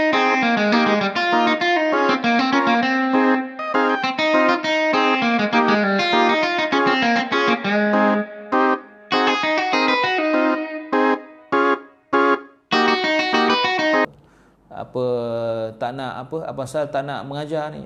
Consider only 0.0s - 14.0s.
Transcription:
Already playing: D#4
0.13 C4 D#4 G#4
0.42 A#3
0.57 G#3
0.72 A#3 D#4 G4
0.86 G#3
1.01 G3
1.16 F4
1.32 A#3 D#4 F4
1.47 D#4
1.61 F4
1.76 D#4
1.92 C#4 F4 G#4
2.09 C4
2.24 A#3
2.39 C4
2.52 C#4 F4 A#4
2.67 A#3
2.83 C4
3.13 C4 D#4 G#4
3.59 D#5
3.74 C4 D#4 G#4 F5
3.89 G5
4.04 C4
4.19 D#4
4.34 C4 D#4 F4
4.49 F4
4.64 D#4
4.93 C4 D#4 G#4
5.22 A#3
5.39 G#3
5.53 A#3 D#4 G4
5.68 G#3
5.83 G3
5.99 F4
6.13 A#3 D#4 G4
6.29 D#4
6.43 F4
6.58 D#4
6.72 C#4 F4 G#4
6.87 C4
7.02 A#3
7.16 C4
7.32 C#4 F4 G#4
7.48 A#3
7.64 G#3
7.93 C4 D#4 G#4
8.52 C4 D#4 G4
9.12 C4 D#4 F#4 G#4
9.27 G#4
9.43 D#4
9.58 F#4
9.73 C4 D#4 G#4 A#4
9.88 B4
10.04 F#4
10.18 D#4
10.34 C4 D#4 F4
10.93 C4 D#4 G#4
11.52 C#4 F4 G#4
12.13 C#4 F4 G#4
12.72 A#3 D#4 F#4 G4
12.88 F#4
13.04 D#4
13.19 F#4
13.33 A#3 D#4 F#4 G4
13.50 B4
13.64 F#4
13.79 D#4
13.93 C4 D#4 G#4

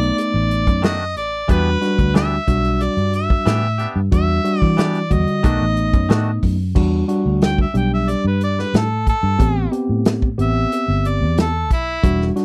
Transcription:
Already playing: B1 A3 B3 D#4 D5
0.02 closed hi-hat
0.18 D5, closed hi-hat
0.34 A1
0.51 closed hi-hat
0.67 F#2, kick, closed hi-hat
0.82 D#3 A3 D4 F#4 D#5, snare, closed hi-hat
1.16 A1 D5, closed hi-hat
1.48 E2 E3 G3 B3 D4 F#4 G4 B4, kick, closed hi-hat
1.81 G3 D4 F#4, snare, closed hi-hat
1.99 D2, kick, closed hi-hat
2.14 E3 B3 D4 G4 E5, snare, closed hi-hat
2.48 B1 G3 D4 F#4, kick, closed hi-hat
2.65 closed hi-hat
2.81 D5, closed hi-hat
2.97 G2, closed hi-hat
3.13 E5, closed hi-hat
3.30 kick
3.46 A2 E3 B3 D4 G4, snare, closed hi-hat
3.78 B3 D4 G4, closed hi-hat
3.96 G2
4.12 E2 G3 D4 F#4 E5, kick, closed hi-hat
4.44 G3 D4 F#4, closed hi-hat
4.60 E3 D5, kick
4.77 E3 B3 D4 G4 D5, snare, closed hi-hat
4.95 closed hi-hat
5.10 E2 D3 G3 F#4 D#5, kick, closed hi-hat
5.27 closed hi-hat
5.43 B1 D#3 A3 B3 D4 D#4 F#4, kick, closed hi-hat
5.61 A1
5.77 closed hi-hat
5.93 F#2, kick, closed hi-hat
6.09 A2 D#3 A3 D4 F#4, snare, closed hi-hat
6.43 F#2, kick, open hi-hat
6.75 E2 G3 D4 F#4, kick, crash
7.08 G3 D4 F#4, closed hi-hat
7.26 D2
7.42 G5, snare, closed hi-hat
7.58 E5, kick
7.74 B1 G3 D4 G4 G5, closed hi-hat
7.94 E5
8.08 D5, closed hi-hat
8.25 G2 B4
8.41 D5, closed hi-hat
8.59 B4, snare
8.74 A2 A4, snare, closed hi-hat
9.07 A4, kick, closed hi-hat
9.23 G2
9.39 A1 B3 C4 G4, kick, closed hi-hat
9.71 B3 C4 G4, closed hi-hat
9.89 A2
10.05 snare, closed hi-hat
10.22 kick
10.38 A1 B3 C4 G4 E5, closed hi-hat
10.72 closed hi-hat
10.88 G1
11.05 D5, closed hi-hat
11.21 E2
11.38 A4, snare, closed hi-hat
11.71 B1 E4, kick, closed hi-hat
12.03 E1 G3 D4 F#4, kick, closed hi-hat
12.21 snare
12.36 G3 D4 F#4, snare, closed hi-hat

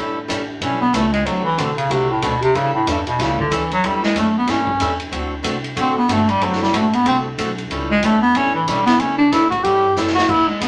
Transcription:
Already playing: A2 E3 G3 C#4 E4 A4
0.28 A1 E3 G3 C#4 E4 A4, kick, hi-hat pedal, ride
0.61 B1 E3 G3 C#4 E4 A4, kick, ride
0.81 B3
0.93 C#2 E3 G3 A3 C#4 E4 A4, kick, hi-hat pedal, ride
1.12 G#3, ride
1.25 D2 D3 F#3 A3 C4 F#4 A4, kick, ride
1.44 E3
1.57 B1 D3 A3 C4 F#4 A4, kick, hi-hat pedal, ride
1.77 C#3, ride
1.89 C2 C3 D3 A3 C4 F#4 A4, kick, ride
2.10 A2
2.22 D2 B2 D3 A3 C4 F#4 A4, kick, hi-hat pedal, ride
2.42 C3, ride
2.54 A2 C#3 E3 G3 C#4 E4 A4, kick, ride
2.73 A2
2.87 E2 G2 E3 G3 C#4 E4 A4, kick, hi-hat pedal, ride
3.07 B2, ride
3.19 C#2 C#3 E3 G3 C#4 E4 A4, kick, snare, ride
3.39 D3, kick
3.50 D2 E3 G3 C#4 E4 A4, kick, hi-hat pedal, ride
3.71 F#3, ride
3.83 E2 E3 G3 C#4 E4 A4, kick, ride
4.03 G#3, snare
4.15 F#2 E3 G3 C#4 E4 A4, kick, hi-hat pedal, ride
4.19 A3
4.38 B3
4.47 G2 E3 G3 C#4 E4 A4, kick, snare, ride
4.67 kick
4.80 E2 E3 G3 C#4 E4 A4, kick, hi-hat pedal, ride
5.00 ride
5.11 D2 D3 A3 C4 F#4 A4, kick, ride
5.43 C2 D3 A3 C4 F#4 A4, kick, hi-hat pedal, ride
5.64 ride
5.76 A1 D3 A3 C4 F#4 A4, kick, ride
5.98 B3
6.08 G1 D3 A3 C4 F#4 A4, kick, hi-hat pedal, ride
6.12 A3
6.29 G3, ride
6.41 F#1 D3 F#3 A3 C4 F#4 A4, kick, ride
6.52 snare
6.62 G3, snare
6.73 A1 D3 A3 C4 F#4 A4, kick, hi-hat pedal, ride
6.93 B3, ride
7.05 C2 D3 A3 C4 F#4 A4, kick, ride
7.38 B1 D3 A3 C4 F#4 A4, kick, hi-hat pedal, ride
7.58 ride
7.70 C#2 E3 G3 C#4 E4 A4, kick, ride
7.91 G#3
8.03 E2 E3 G3 A3 C#4 E4 A4, kick, hi-hat pedal, ride
8.22 B3
8.35 A2 E3 G3 C#4 E4 A4, kick, ride
8.55 E3
8.67 B2 E3 G3 C#4 E4 A4, kick, hi-hat pedal, ride
8.86 B3, snare, ride
9.00 C#3 E3 G3 C#4 E4 A4, kick, ride
9.18 D4
9.32 A2 E3 G3 C#4 E4 A4, kick, snare, hi-hat pedal, ride
9.50 F#4, kick, ride
9.63 G2 E3 G3 C#4 E4 G4 A4, kick, ride
9.96 F#2 E3 G3 C#4 E4 A4, snare, hi-hat pedal
10.07 snare
10.15 F#4, snare
10.29 E2 E3 B3 D4 E4 G#4, kick, crash
10.48 G#3, muted upright bass stroke
10.61 C#2 E3 B3 D4 G#4, kick, hi-hat pedal, ride

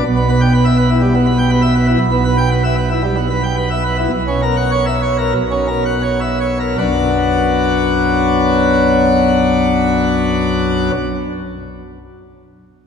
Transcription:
0.04 B1 B2
0.16 B3
0.29 B4
0.41 G5
0.54 B4
0.65 E5
0.77 B4
0.90 E4
1.01 G3
1.15 B3
1.26 B4
1.38 G5
1.50 B4
1.62 E5
1.75 B4
1.88 E4
2.00 B1 B2
2.12 B3
2.25 B4
2.38 G5
2.51 B4
2.64 E5
2.77 B4
2.91 E4
3.03 G3
3.16 B3
3.30 B4
3.44 G5
3.57 B4
3.71 E5
3.84 B4
3.98 E4
4.12 B1 B2
4.28 C#4
4.42 A#4
4.56 F#5
4.71 C#5
4.86 E5
5.02 C#5
5.18 A#4
5.35 B1 B2
5.51 C#4
5.68 A#4
5.85 F#5
6.02 C#5
6.21 E5
6.40 C#5
6.60 A#4
6.78 B1 F#2 F#3 B3 D4 F#4

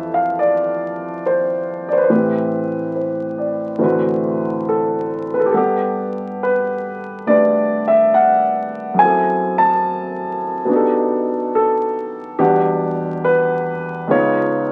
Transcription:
Already playing: F2 E3 F3 G4 A4 E5
0.14 F5
0.39 D5
1.26 C5
1.89 D5
1.93 C5
1.98 B4
2.04 C5
2.10 A2 E3 C4 G4 B4
2.96 C5
3.38 D5
3.78 D2 A2 E3 C4 F#4
3.83 B4
4.69 A4
5.34 B4
5.40 A4
5.46 G4
5.51 G2 G3 B3 A4 F#5
5.55 G4 A4
6.43 B4
7.26 A3 D4 G4 B4 D5
7.88 E5
8.14 F#5
8.94 F#2 F#3
8.99 C4 G#5
9.03 E4 A4
9.58 A5
10.65 B2 B3
10.70 D4 D#4
10.74 G4 A4
11.55 A4
12.39 E2 B2 G3 D4 G4 F#5
13.24 B4
14.07 C#2 C#3 B3 D#4 C#5
14.12 F4

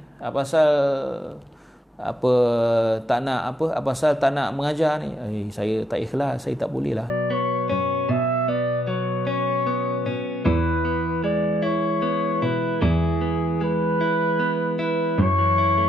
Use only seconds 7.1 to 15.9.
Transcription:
Already playing: B2 F#3 B3 D5
7.30 B3 C#5
7.69 F#2 C#4 C#5
8.09 B2 E5
8.48 B3 D5
8.83 D5
8.87 F#3 C#5
9.27 C#4 C#5
9.67 B3
10.06 B2 C#4
10.45 E2 E3 E4 B4
10.85 B3
11.24 G#3 D5
11.62 E4 C#5
12.02 B3
12.42 B2 E4 B4
12.81 E2 E3 E4 G#4
13.21 B3
13.61 G#3 B4
14.01 E4
14.40 B3
14.79 E4 B4
15.18 F#2 C#5
15.39 E3
15.58 E4
15.78 A3

